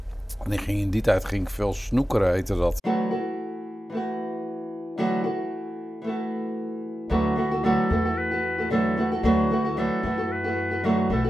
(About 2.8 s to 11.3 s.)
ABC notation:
X:1
M:4/4
L:1/16
Q:"Swing 16ths" 1/4=113
K:Dlyd
V:1 name="Clarinet"
z16 | z16 | F4 A4 B4 A3 z | F4 A4 B4 F F A2 |]
V:2 name="Nylon-string guitar"
[D,E,F,A,FA]2 [E,A,FA]6 [E,A,FA]8 | [D,E,F,A,FA]2 [E,A,FA]6 [E,A,FA]8 | [D,E,F,A,FA]2 [E,A,FA] [E,A,FA] [D,E,F,A,FA]2 [E,A,FA] [E,A,FA]2 [E,A,FA]2 [E,A,FA] [D,E,F,A,FA]2 [E,A,FA] [E,A,FA] | [D,E,F,A,FA]2 [E,A,FA] [E,A,FA] [D,E,F,A,FA]2 [E,A,FA] [E,A,FA]2 [E,A,FA]2 [E,A,FA] [D,E,F,A,FA]2 [E,A,FA] [FA] |]
V:3 name="Upright bass" clef=bass
z16 | z16 | D,,4- D,, z E,,8- E,,2 | D,,4- D,, z F,,8 B,,,2 |]